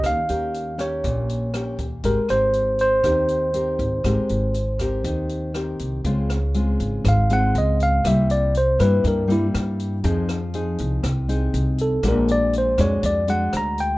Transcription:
<<
  \new Staff \with { instrumentName = "Tine electric piano" } { \time 4/4 \key aes \major \tempo 4 = 120 f''4. des''2 r8 | bes'8 c''4 c''2~ c''8~ | c''2. r4 | \key des \major r2 f''8 ges''8 ees''8 f''8 |
e''8 d''8 c''8 ces''8 bes'8 e'8 r4 | r2. r8 a'8 | bes'8 d''8 c''8 des''8 d''8 ges''8 bes''8 g''8 | }
  \new Staff \with { instrumentName = "Nylon-string guitar" } { \time 4/4 \key aes \major << { <des' g' bes'>8 <des' g' bes'>4 <des' g' bes'>4. <des' g' bes'>8 r8 | <c' g' bes'>8 <c' g' bes'>4. <c' g' bes'>4 <c' g' bes'>4 | <c' g' bes'>4 r8 <c' g' bes'>4. <c' g' bes'>4 | \key des \major <aes c' f'>8 r8 <aes c' f'>4 r8 <aes c' f'>4. |
<g bes e'>4 r8 <g bes e'>4 <g bes e'>4. | <c' ees' aes'>8 r8 <c' ees' aes'>4 r8 <c' ees' aes'>4. | <aes d' ges'>4. <aes d' ges'>4 <aes d' ges'>4. | } \\ { ees2 bes,2 | aes2 ees2 | aes2 ees2 | des2 aes,2 |
c2 g,2 | f2 c2 | bes,2 r2 | } >> }
  \new Staff \with { instrumentName = "Upright bass" } { \clef bass \time 4/4 \key aes \major ees,16 r16 ees,4. bes,,4. ees,8 | aes,,16 r16 aes,,4. ees,4. aes,,8 | aes,,16 r16 aes,,4. ees,4. c,8 | \key des \major des,4. aes,,8 aes,,4 des,4 |
c,4. g,8 g,4 g,4 | f,4. c,8 c,4 c,4 | bes,,4. f,8 f,4 d,4 | }
  \new DrumStaff \with { instrumentName = "Drums" } \drummode { \time 4/4 <hh bd ss>8 hh8 hh8 <hh ss>8 <hh bd>8 hh8 <hh ss>8 <hh bd>8 | <hh bd>8 <hh ss>8 hh8 hh8 <hh bd ss>8 hh8 hh8 <hh bd>8 | <hh bd ss>8 hh8 hh8 <hh bd ss>8 <hh bd>8 hh8 <hh ss>8 hh8 | <hh bd>8 <hh ss>8 hh8 hh8 <hh bd ss>8 hh8 hh8 hh8 |
<hh bd ss>8 hh8 hh8 <hh ss>8 <hh bd>8 hh8 <hh ss>8 hh8 | <hh bd>8 <hh ss>8 hh8 hh8 <hh bd ss>8 hh8 hh8 hh8 | <hh bd ss>8 hh8 hh8 <hh bd ss>8 <hh bd>8 hh8 <hh ss>8 hh8 | }
>>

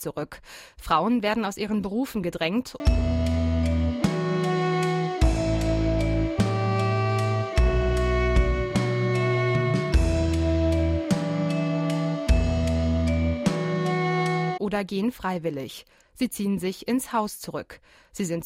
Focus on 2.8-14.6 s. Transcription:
<<
  \new Staff \with { instrumentName = "Vibraphone" } { \time 6/8 \key e \minor \tempo 4. = 51 e''4 d''4 fis''4 | e''4 d''4 e''4 | e''4 d''4 e''4 | e''4 d''4 e''4 |
e''4 d''4 fis''4 | }
  \new Staff \with { instrumentName = "Cello" } { \time 6/8 \key e \minor b4. fis'4. | e'4. g'4. | fis'4. fis'4. | e'4. d'4. |
b4. fis'4. | }
  \new Staff \with { instrumentName = "Picked electric bass" } { \clef bass \time 6/8 \key e \minor e,4. e4. | a,,4. a,4. | b,,4. b,4. | e,4. e4. |
e,4. e4. | }
  \new DrumStaff \with { instrumentName = "Drums" } \drummode { \time 6/8 <bd cymr>8 cymr8 cymr8 <cymr sn>8 cymr8 cymr8 | <cymc bd>8 cymr8 cymr8 <cymr sn>8 cymr8 cymr8 | <bd cymr>8 cymr8 <bd cymr>8 <cymr sn>8 cymr8 tommh16 sn16 | <cymc bd>8 cymr8 cymr8 <cymr sn>8 cymr8 cymr8 |
<bd cymr>8 cymr8 cymr8 <cymr sn>8 cymr8 cymr8 | }
>>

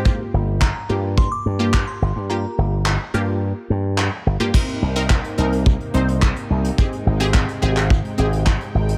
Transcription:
<<
  \new Staff \with { instrumentName = "Synth bell" } { \time 4/4 \key c \minor \tempo 4 = 107 r4 bes''4 c'''16 d'''8. d'''16 c'''8. | bes''2. r4 | r1 | r1 | }
  \new Staff \with { instrumentName = "Synth pluck" } { \time 4/4 \key c \minor <bes f' g'>4~ <bes f' g'>16 r16 <bes f' g'>4 r16 <bes f' g'>4 r16 | <bes f' g'>4~ <bes f' g'>16 r16 <bes f' g'>4. r8. <bes f' g'>16 | <c' ees' bes'>8 r16 <c' ees' bes'>8 r16 <c' ees' bes'>8. r16 <c' ees' c''>4~ <c' ees' c''>16 r16 | <c' g' aes'>8 r16 <c' g' aes'>8 r16 <c' g' aes'>8. r16 <c' g' aes'>4~ <c' g' aes'>16 r16 | }
  \new Staff \with { instrumentName = "Analog synth pad" } { \time 4/4 \key c \minor << { r1 | r1 | <c ees' g''>1~ | <c ees' g''>1 | } \\ { r1 | r1 | bes1 | aes1 | } >> }
  \new Staff \with { instrumentName = "Slap bass" } { \clef bass \time 4/4 \key c \minor aes,8 g,,4 g,4 g,4 g,,16 g,16~ | g,8 g,,4 g,4 g,4 g,,16 g,16 | r8 c,4 c,4 c,4 c,8 | r8 aes,,4 aes,,4 aes,,4 aes,,8 | }
  \new DrumStaff \with { instrumentName = "Drums" } \drummode { \time 4/4 bd4 <hc bd sn>4 bd4 <hc bd sn>4 | r4 <hc sn>4 r4 <hc sn>4 | <cymc bd>16 hh8 hh16 <hc bd sn>16 hh8 hh16 bd16 hh8 hh16 <hc bd sn>16 hh8 hh16 | bd16 hh8 hh16 <hc bd sn>16 hh8 <hc hh>16 bd16 hh8 hh16 <hc bd sn>16 hh8 hh16 | }
>>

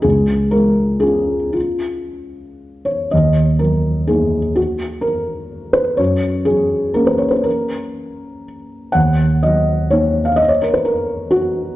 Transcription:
<<
  \new Staff \with { instrumentName = "Felt piano" } { \time 3/4 \key ees \minor \tempo 4 = 124 aes'4 bes'4 aes'4 | f'2~ f'8 des''8 | ees''4 bes'4 aes'4 | ges'4 bes'4. ces''8 |
des''4 aes'4 bes'16 ces''16 des''16 ces''16 | bes'2 r4 | ges''4 ees''4 des''8. f''16 | ees''16 des''16 bes'16 ces''16 bes'4 ges'4 | }
  \new Staff \with { instrumentName = "Felt piano" } { \time 3/4 \key ees \minor des,4 aes4 <des' f'>4~ | <des' f'>2. | ees,4 ges4 <bes ees'>4~ | <bes ees'>2. |
ges,4 ges4 <bes des'>4~ | <bes des'>2. | ees,4 ges4 <bes ees'>4~ | <bes ees'>2. | }
>>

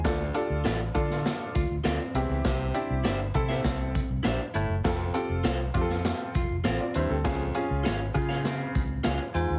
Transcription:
<<
  \new Staff \with { instrumentName = "Clean electric guitar" } { \time 4/4 \key f \major \tempo 4 = 100 r4 <f' a' d'' f''>16 r4. r16 <f' a' d'' f''>16 r8. | r4 <e' g' c'' e''>16 r8 <e' g' c'' e''>16 r4 <e' g' c'' e''>16 r8. | r4 <f' a' c'' f''>16 r4. r16 <f' a' c'' f''>16 r8. | r4 <f' aes' des'' f''>16 r8 <f' aes' des'' f''>16 r4 <f' aes' des'' f''>16 r8. | }
  \new Staff \with { instrumentName = "Upright piano" } { \time 4/4 \key f \major << { r1 | r1 | r2. r16 <f' d''>16 <e' c''>16 <c' a'>16~ | <c' a'>16 r2. r8. | } \\ { <d' f' a'>16 r16 <d' f' a'>8 r8 <d' f' a'>4 r4 <c' e' g'>8~ | <c' e' g'>8 <c' e' g'>8 r8 <c' e' a'>4 r4. | <c' f' a'>16 r16 <c' f' a'>8 r8 <c' f' g' a'>4 r4. | <des' f' aes'>16 r16 <des' f' aes'>8 r8 <des f' aes'>4 r4. | } >> }
  \new Staff \with { instrumentName = "Hollow-body jazz guitar" } { \time 4/4 \key f \major r8 g'8 r8 f'8 r8 f'8 c'4 | r8 d'8 d'8 e'8 c'4 d'8 e'8 | r8 g'8 r8 f'8 r8 f'8 c'4 | r8 des'8 des'8 f'8 c'4 des'8 f'8 | }
  \new Staff \with { instrumentName = "Baritone saxophone" } { \clef bass \time 4/4 \key f \major d,8. r2 r8. e,8 | c8. r2 r8. a,8 | f,8. r2 r8. g,8 | f,8. r2 r8. aes,8 | }
  \new Staff \with { instrumentName = "Fingered electric bass" } { \clef bass \time 4/4 \key f \major d,8 r16 d,16 a,,8 d8. r16 d,16 d,16 d,16 r16 c,16 des,16 | c,8 r16 c,16 g,,8 c8 c,8. c,16 bes,,16 r16 g,,16 ges,,16 | f,,8 r16 f,,16 c,8 f,8. r16 f,,16 f,,16 a,,16 r16 ees,16 d,16 | r8. des,16 aes,,8 des4 des,8 des,16 r16 e,16 ees,16 | }
  \new DrumStaff \with { instrumentName = "Drums" } \drummode { \time 4/4 <hh bd sn>8 hh8 <hh sn>8 <hh bd>16 sn16 <hh sn>8 <hh bd>8 <hh sn>8 hh8 | <hh bd sn>8 hh8 <hh sn>8 <hh bd>16 sn16 <hh bd sn>8 <hh bd>8 <hh sn>8 hh8 | <hh bd sn>8 hh8 <hh sn>8 <hh bd>16 sn16 <hh sn>8 <hh bd>8 <hh sn>8 hh8 | <hh bd sn>8 hh8 <hh sn>8 <hh bd>16 sn16 <hh sn>8 <hh bd>8 <hh sn>8 hh8 | }
>>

